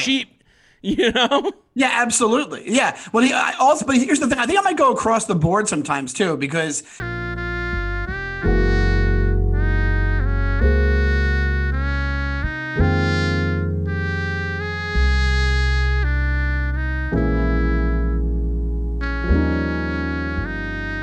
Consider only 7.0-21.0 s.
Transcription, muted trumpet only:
7.02 7.36 F4 medium
7.36 8.06 F4 medium
8.06 8.43 G4 medium
8.41 8.45 F4 medium
8.41 9.36 F#4 medium
9.53 10.22 D#4 medium
10.20 10.27 C4 soft
10.26 10.62 C#4 medium
10.61 11.70 F#4 medium
11.72 12.45 C#4 medium
12.43 12.82 D#4 medium
12.81 13.71 F4 medium
13.87 14.62 G4 medium
14.61 16.05 G#4 medium
16.04 16.72 D4 medium
16.72 16.78 D4 soft
16.76 17.12 D#4 medium
17.16 18.19 E4 medium
19.01 20.47 C#4 medium
20.46 21.03 D#4 medium

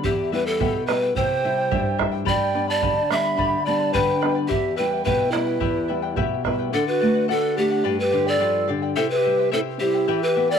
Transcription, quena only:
1.16 1.99 G5 medium
2.28 2.66 G5 medium
2.70 3.13 A5 medium
3.11 3.17 D6 medium
3.16 3.67 B5 medium
3.67 3.96 A5 medium
3.94 4.36 G5 medium
4.50 4.76 E5 medium
4.78 5.04 G5 medium
5.06 5.36 G5 medium
5.34 6.18 B4 medium
5.34 5.39 D5 medium
6.74 6.87 D4 medium
6.88 7.27 F#4 medium
7.30 7.60 D4 medium
7.60 8.00 D4 medium
8.01 8.31 G4 medium
8.01 8.05 A4 medium
8.29 8.70 A4 medium
8.98 9.10 E4 medium
9.12 9.17 A4 medium
9.16 9.50 G4 medium
9.55 9.62 E4 medium
9.83 10.25 E4 medium
10.24 10.29 A4 medium
10.28 10.50 G4 medium
10.51 10.56 B4 medium

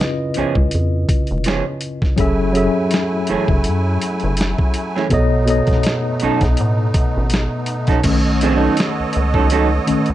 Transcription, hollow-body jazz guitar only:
0.00 muted hollow-body jazz guitar stroke soft
0.36 0.53 F3 medium
0.36 0.54 B3 medium
0.36 0.54 C#4 medium
0.36 0.54 G#4 medium
1.46 1.63 F3 medium
1.46 1.63 B3 medium
1.46 1.64 C#4 medium
1.46 1.64 G#4 medium
2.93 muted hollow-body jazz guitar stroke soft
3.29 3.46 E3 medium
3.29 3.47 A3 medium
3.29 3.47 C#4 medium
3.29 3.47 G#4 medium
4.96 5.07 E3 soft
4.96 5.07 A3 medium
4.96 5.07 C#4 medium
4.96 5.06 G#4 medium
5.85 muted hollow-body jazz guitar stroke soft
6.22 6.39 F#3 medium
6.22 6.39 C#4 medium
6.22 6.40 D#4 medium
6.22 6.40 A4 medium
7.89 8.00 F#3 soft
7.89 8.00 C#4 soft
7.89 7.99 D#4 medium
7.89 7.99 A4 medium
8.42 8.56 F3 medium
8.42 8.57 C4 medium
8.42 8.56 D4 medium
8.42 8.57 G#4 medium
8.56 8.75 F#3 medium
8.56 8.75 C#4 medium
8.56 8.76 D#4 medium
8.56 8.76 A4 medium
9.35 9.46 F#3 medium
9.35 9.46 C#4 medium
9.35 9.46 D#4 medium
9.35 9.46 A4 medium
9.52 9.68 F#3 medium
9.52 9.69 C#4 medium
9.52 9.69 D#4 medium
9.52 9.69 A4 medium

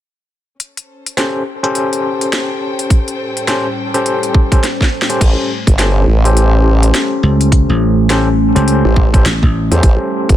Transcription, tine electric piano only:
1.17 1.42 C#4 medium
1.17 1.42 G4 medium
1.17 1.42 A4 medium
1.17 1.42 C5 medium
1.63 3.45 C#4 medium
1.63 3.45 G4 medium
1.63 3.45 A4 medium
1.63 3.45 C5 loud
3.48 3.66 C#4 loud
3.48 3.66 G4 medium
3.48 3.66 A4 medium
3.48 3.66 C5 loud
3.94 4.48 C#4 medium
3.94 4.48 G4 medium
3.94 4.48 A4 medium
3.94 4.48 C5 loud
4.52 4.64 C#4 medium
4.52 4.64 G4 medium
4.52 4.64 A4 medium
4.52 4.64 C5 medium
5.10 5.50 C#4 medium
5.10 5.50 G4 medium
5.10 5.50 A4 medium
5.10 5.50 C5 medium
5.79 6.04 C#4 medium
5.79 6.04 G4 medium
5.79 6.04 A4 medium
5.79 6.04 C5 medium
6.25 8.07 C#4 loud
6.25 8.07 G4 medium
6.25 8.07 A4 medium
6.25 8.07 C5 loud
8.10 8.27 C#4 loud
8.10 8.27 G4 medium
8.10 8.27 A4 medium
8.10 8.28 C5 loud
8.55 9.09 C#4 loud
8.55 9.09 G4 medium
8.55 9.09 A4 medium
8.55 9.09 C5 loud
9.13 9.26 C#4 medium
9.13 9.26 G4 medium
9.13 9.26 A4 medium
9.13 9.26 C5 medium
9.71 10.37 C#4 medium
9.71 10.37 G4 medium
9.71 10.37 A4 medium
9.71 10.37 C5 medium

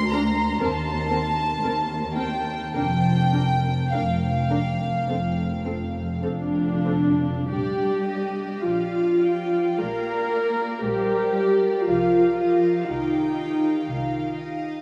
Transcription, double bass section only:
0.00 0.48 D2 medium
0.60 1.50 D#2 medium
1.62 2.61 D#2 medium
2.74 3.79 F1 medium
3.93 4.95 F1 medium
5.09 6.09 F1 medium
6.23 7.35 F1 medium
7.50 8.48 A#1 medium
8.64 9.64 A#1 soft
9.79 10.69 A#1 medium
10.83 11.74 A#1 soft
11.89 12.75 C2 medium
12.89 13.75 C2 medium
13.89 14.75 C2 medium

